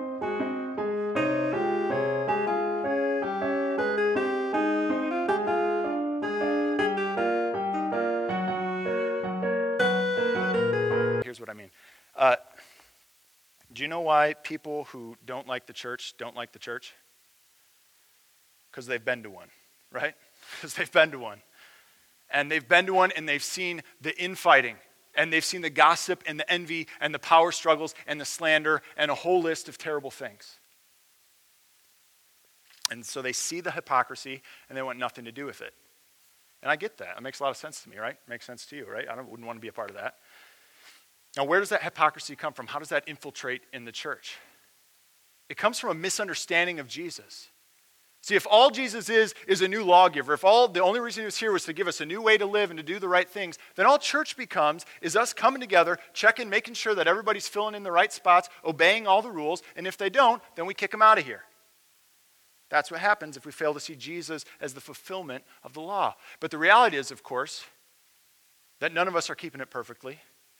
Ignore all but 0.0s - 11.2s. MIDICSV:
0, 0, Header, 1, 3, 480
1, 0, Start_track
1, 0, Tempo, 375940
1, 1230, Time_signature, 4, 2, 24, 8
1, 14328, End_track
2, 0, Start_track
2, 0, Title_t, "Grand piano"
2, 0, Program_c, 0, 0
2, 0, Note_on_c, 0, 60, 64
2, 0, Note_on_c, 0, 72, 64
2, 0, Note_on_c, 0, 75, 65
2, 182, Note_off_c, 0, 60, 0
2, 187, Note_off_c, 0, 72, 0
2, 189, Note_off_c, 0, 75, 0
2, 270, Note_on_c, 0, 56, 69
2, 275, Note_on_c, 0, 68, 72
2, 276, Note_on_c, 0, 80, 69
2, 466, Note_off_c, 0, 56, 0
2, 469, Note_off_c, 0, 68, 0
2, 470, Note_off_c, 0, 80, 0
2, 503, Note_on_c, 0, 60, 73
2, 508, Note_on_c, 0, 72, 68
2, 516, Note_on_c, 0, 75, 71
2, 899, Note_off_c, 0, 60, 0
2, 902, Note_off_c, 0, 72, 0
2, 907, Note_off_c, 0, 75, 0
2, 989, Note_on_c, 0, 56, 80
2, 994, Note_on_c, 0, 68, 79
2, 996, Note_on_c, 0, 80, 83
2, 1383, Note_off_c, 0, 56, 0
2, 1386, Note_off_c, 0, 68, 0
2, 1387, Note_off_c, 0, 80, 0
2, 1470, Note_on_c, 0, 48, 71
2, 1470, Note_on_c, 0, 72, 78
2, 1472, Note_on_c, 0, 73, 75
2, 1864, Note_off_c, 0, 48, 0
2, 1864, Note_off_c, 0, 72, 0
2, 1865, Note_off_c, 0, 73, 0
2, 1949, Note_on_c, 0, 56, 76
2, 1955, Note_on_c, 0, 65, 68
2, 1957, Note_on_c, 0, 79, 73
2, 2343, Note_off_c, 0, 56, 0
2, 2347, Note_off_c, 0, 65, 0
2, 2348, Note_off_c, 0, 79, 0
2, 2419, Note_on_c, 0, 48, 78
2, 2421, Note_on_c, 0, 72, 70
2, 2429, Note_on_c, 0, 73, 74
2, 2817, Note_off_c, 0, 48, 0
2, 2819, Note_off_c, 0, 72, 0
2, 2823, Note_off_c, 0, 73, 0
2, 2904, Note_on_c, 0, 56, 84
2, 2911, Note_on_c, 0, 68, 83
2, 2914, Note_on_c, 0, 80, 83
2, 3103, Note_off_c, 0, 56, 0
2, 3107, Note_off_c, 0, 68, 0
2, 3109, Note_off_c, 0, 80, 0
2, 3146, Note_on_c, 0, 56, 74
2, 3150, Note_on_c, 0, 68, 74
2, 3154, Note_on_c, 0, 80, 66
2, 3541, Note_off_c, 0, 56, 0
2, 3544, Note_off_c, 0, 68, 0
2, 3546, Note_off_c, 0, 80, 0
2, 3622, Note_on_c, 0, 61, 67
2, 3628, Note_on_c, 0, 73, 68
2, 3630, Note_on_c, 0, 77, 66
2, 4019, Note_off_c, 0, 61, 0
2, 4023, Note_off_c, 0, 73, 0
2, 4024, Note_off_c, 0, 77, 0
2, 4108, Note_on_c, 0, 55, 72
2, 4112, Note_on_c, 0, 67, 70
2, 4116, Note_on_c, 0, 79, 72
2, 4306, Note_off_c, 0, 55, 0
2, 4308, Note_off_c, 0, 67, 0
2, 4311, Note_off_c, 0, 79, 0
2, 4354, Note_on_c, 0, 61, 74
2, 4359, Note_on_c, 0, 73, 70
2, 4360, Note_on_c, 0, 76, 70
2, 4746, Note_off_c, 0, 61, 0
2, 4749, Note_off_c, 0, 73, 0
2, 4749, Note_off_c, 0, 76, 0
2, 4820, Note_on_c, 0, 56, 77
2, 4826, Note_on_c, 0, 68, 80
2, 4830, Note_on_c, 0, 80, 79
2, 5218, Note_off_c, 0, 56, 0
2, 5221, Note_off_c, 0, 68, 0
2, 5223, Note_off_c, 0, 80, 0
2, 5300, Note_on_c, 0, 60, 73
2, 5301, Note_on_c, 0, 72, 68
2, 5304, Note_on_c, 0, 75, 70
2, 5698, Note_off_c, 0, 60, 0
2, 5698, Note_off_c, 0, 72, 0
2, 5700, Note_off_c, 0, 75, 0
2, 5779, Note_on_c, 0, 56, 67
2, 5783, Note_on_c, 0, 68, 71
2, 5787, Note_on_c, 0, 80, 69
2, 6177, Note_off_c, 0, 56, 0
2, 6179, Note_off_c, 0, 68, 0
2, 6182, Note_off_c, 0, 80, 0
2, 6249, Note_on_c, 0, 60, 75
2, 6252, Note_on_c, 0, 72, 75
2, 6257, Note_on_c, 0, 75, 73
2, 6651, Note_off_c, 0, 60, 0
2, 6653, Note_off_c, 0, 72, 0
2, 6655, Note_off_c, 0, 75, 0
2, 6743, Note_on_c, 0, 56, 82
2, 6748, Note_on_c, 0, 68, 82
2, 6751, Note_on_c, 0, 80, 79
2, 6942, Note_off_c, 0, 56, 0
2, 6945, Note_off_c, 0, 68, 0
2, 6947, Note_off_c, 0, 80, 0
2, 6979, Note_on_c, 0, 56, 71
2, 6984, Note_on_c, 0, 68, 71
2, 6986, Note_on_c, 0, 80, 70
2, 7376, Note_off_c, 0, 56, 0
2, 7379, Note_off_c, 0, 68, 0
2, 7380, Note_off_c, 0, 80, 0
2, 7454, Note_on_c, 0, 62, 70
2, 7458, Note_on_c, 0, 74, 70
2, 7463, Note_on_c, 0, 77, 67
2, 7853, Note_off_c, 0, 62, 0
2, 7856, Note_off_c, 0, 74, 0
2, 7859, Note_off_c, 0, 77, 0
2, 7942, Note_on_c, 0, 56, 70
2, 7944, Note_on_c, 0, 68, 72
2, 7951, Note_on_c, 0, 80, 66
2, 8141, Note_off_c, 0, 56, 0
2, 8143, Note_off_c, 0, 68, 0
2, 8147, Note_off_c, 0, 80, 0
2, 8179, Note_on_c, 0, 62, 75
2, 8182, Note_on_c, 0, 74, 77
2, 8187, Note_on_c, 0, 77, 73
2, 8576, Note_off_c, 0, 62, 0
2, 8578, Note_off_c, 0, 74, 0
2, 8581, Note_off_c, 0, 77, 0
2, 8665, Note_on_c, 0, 55, 81
2, 8667, Note_on_c, 0, 67, 83
2, 8669, Note_on_c, 0, 79, 86
2, 9060, Note_off_c, 0, 55, 0
2, 9061, Note_off_c, 0, 67, 0
2, 9061, Note_off_c, 0, 79, 0
2, 9150, Note_on_c, 0, 58, 73
2, 9152, Note_on_c, 0, 70, 71
2, 9155, Note_on_c, 0, 74, 71
2, 9542, Note_off_c, 0, 58, 0
2, 9543, Note_off_c, 0, 70, 0
2, 9545, Note_off_c, 0, 74, 0
2, 9623, Note_on_c, 0, 55, 73
2, 9624, Note_on_c, 0, 67, 74
2, 9635, Note_on_c, 0, 79, 75
2, 10018, Note_off_c, 0, 55, 0
2, 10019, Note_off_c, 0, 67, 0
2, 10025, Note_off_c, 0, 79, 0
2, 10109, Note_on_c, 0, 58, 71
2, 10110, Note_on_c, 0, 70, 76
2, 10117, Note_on_c, 0, 74, 79
2, 10501, Note_off_c, 0, 58, 0
2, 10502, Note_off_c, 0, 70, 0
2, 10506, Note_off_c, 0, 74, 0
2, 10581, Note_on_c, 0, 54, 78
2, 10586, Note_on_c, 0, 66, 85
2, 10586, Note_on_c, 0, 78, 82
2, 10780, Note_off_c, 0, 54, 0
2, 10782, Note_off_c, 0, 66, 0
2, 10783, Note_off_c, 0, 78, 0
2, 10818, Note_on_c, 0, 54, 72
2, 10823, Note_on_c, 0, 78, 76
2, 10825, Note_on_c, 0, 66, 67
2, 11214, Note_off_c, 0, 54, 0
2, 11217, Note_off_c, 0, 78, 0
2, 11219, Note_off_c, 0, 66, 0
2, 11302, Note_on_c, 0, 58, 64
2, 11306, Note_on_c, 0, 70, 67
2, 11310, Note_on_c, 0, 73, 67
2, 11696, Note_off_c, 0, 58, 0
2, 11699, Note_off_c, 0, 70, 0
2, 11701, Note_off_c, 0, 73, 0
2, 11786, Note_on_c, 0, 54, 71
2, 11791, Note_on_c, 0, 66, 74
2, 11796, Note_on_c, 0, 78, 65
2, 11983, Note_off_c, 0, 54, 0
2, 11985, Note_off_c, 0, 66, 0
2, 11988, Note_off_c, 0, 78, 0
2, 12030, Note_on_c, 0, 58, 76
2, 12032, Note_on_c, 0, 70, 72
2, 12036, Note_on_c, 0, 73, 76
2, 12421, Note_off_c, 0, 58, 0
2, 12422, Note_off_c, 0, 70, 0
2, 12425, Note_off_c, 0, 73, 0
2, 12503, Note_on_c, 0, 54, 78
2, 12510, Note_on_c, 0, 66, 82
2, 12513, Note_on_c, 0, 78, 76
2, 12700, Note_off_c, 0, 54, 0
2, 12705, Note_off_c, 0, 66, 0
2, 12706, Note_off_c, 0, 78, 0
2, 12981, Note_on_c, 0, 58, 77
2, 12986, Note_on_c, 0, 70, 75
2, 12989, Note_on_c, 0, 71, 78
2, 13179, Note_off_c, 0, 58, 0
2, 13182, Note_off_c, 0, 70, 0
2, 13184, Note_off_c, 0, 71, 0
2, 13212, Note_on_c, 0, 54, 80
2, 13215, Note_on_c, 0, 66, 86
2, 13215, Note_on_c, 0, 78, 78
2, 13414, Note_off_c, 0, 54, 0
2, 13415, Note_off_c, 0, 66, 0
2, 13415, Note_off_c, 0, 78, 0
2, 13457, Note_on_c, 0, 46, 64
2, 13462, Note_on_c, 0, 70, 70
2, 13466, Note_on_c, 0, 71, 72
2, 13853, Note_off_c, 0, 46, 0
2, 13856, Note_off_c, 0, 70, 0
2, 13858, Note_off_c, 0, 71, 0
2, 13923, Note_on_c, 0, 46, 80
2, 13933, Note_on_c, 0, 70, 83
2, 13938, Note_on_c, 0, 71, 78
2, 14325, Note_off_c, 0, 46, 0
2, 14328, Note_off_c, 0, 70, 0
2, 14328, Note_off_c, 0, 71, 0
2, 14328, End_track
3, 0, Start_track
3, 0, Title_t, "Alto saxophone"
3, 0, Program_c, 1, 65
3, 284, Note_on_c, 1, 66, 70
3, 947, Note_off_c, 1, 66, 0
3, 1482, Note_on_c, 1, 63, 84
3, 1955, Note_on_c, 1, 67, 97
3, 1974, Note_off_c, 1, 63, 0
3, 2445, Note_on_c, 1, 68, 85
3, 2464, Note_off_c, 1, 67, 0
3, 2905, Note_off_c, 1, 68, 0
3, 2913, Note_on_c, 1, 67, 85
3, 3135, Note_off_c, 1, 67, 0
3, 3153, Note_on_c, 1, 65, 83
3, 3639, Note_on_c, 1, 68, 80
3, 3658, Note_off_c, 1, 65, 0
3, 4122, Note_on_c, 1, 67, 86
3, 4141, Note_off_c, 1, 68, 0
3, 4822, Note_off_c, 1, 67, 0
3, 4829, Note_on_c, 1, 71, 93
3, 5053, Note_off_c, 1, 71, 0
3, 5075, Note_on_c, 1, 68, 91
3, 5296, Note_off_c, 1, 68, 0
3, 5317, Note_on_c, 1, 67, 96
3, 5760, Note_off_c, 1, 67, 0
3, 5792, Note_on_c, 1, 63, 94
3, 6460, Note_off_c, 1, 63, 0
3, 6521, Note_on_c, 1, 65, 82
3, 6736, Note_off_c, 1, 65, 0
3, 6743, Note_on_c, 1, 67, 91
3, 6853, Note_off_c, 1, 67, 0
3, 6985, Note_on_c, 1, 65, 87
3, 7656, Note_off_c, 1, 65, 0
3, 7949, Note_on_c, 1, 68, 83
3, 8618, Note_off_c, 1, 68, 0
3, 8668, Note_on_c, 1, 68, 88
3, 8776, Note_off_c, 1, 68, 0
3, 8899, Note_on_c, 1, 67, 92
3, 9126, Note_off_c, 1, 67, 0
3, 9154, Note_on_c, 1, 65, 93
3, 9597, Note_off_c, 1, 65, 0
3, 9878, Note_on_c, 1, 63, 69
3, 10096, Note_off_c, 1, 63, 0
3, 10122, Note_on_c, 1, 65, 77
3, 10561, Note_off_c, 1, 65, 0
3, 10601, Note_on_c, 1, 66, 88
3, 12221, Note_off_c, 1, 66, 0
3, 12506, Note_on_c, 1, 71, 101
3, 13413, Note_off_c, 1, 71, 0
3, 13453, Note_on_c, 1, 70, 102
3, 13681, Note_off_c, 1, 70, 0
3, 13696, Note_on_c, 1, 68, 85
3, 14328, Note_off_c, 1, 68, 0
3, 14328, End_track
0, 0, End_of_file